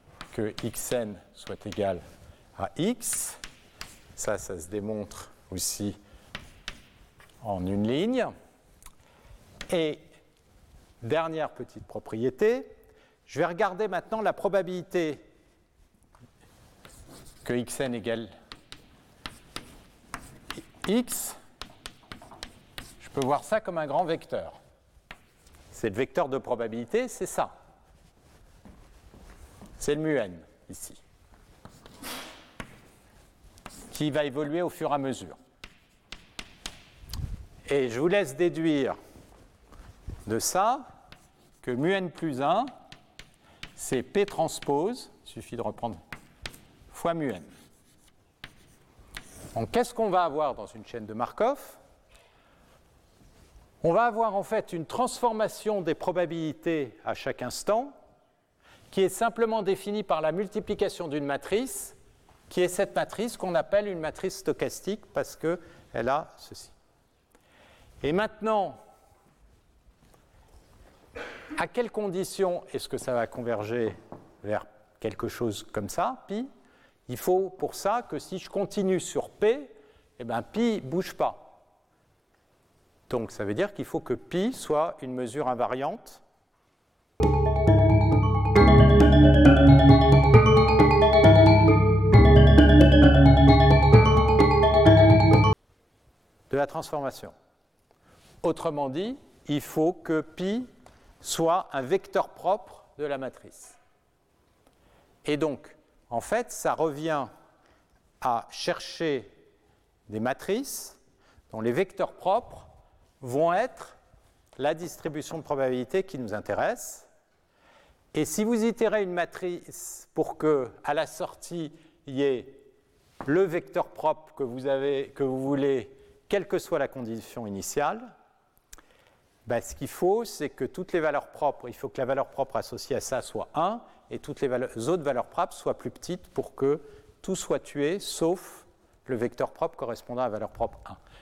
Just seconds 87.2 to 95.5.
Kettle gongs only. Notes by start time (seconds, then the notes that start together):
Already playing: C#2 A4
87.22 D4
87.67 G#2
88.12 D4
88.56 G#4
88.61 C#2
89.01 D4
89.91 D4
90.35 A4
90.80 D4
91.24 G#2
91.69 D4
92.14 G#4
92.18 C#2
92.58 D4
93.49 D4
93.94 A4
94.40 D4
94.86 G#2
95.33 D4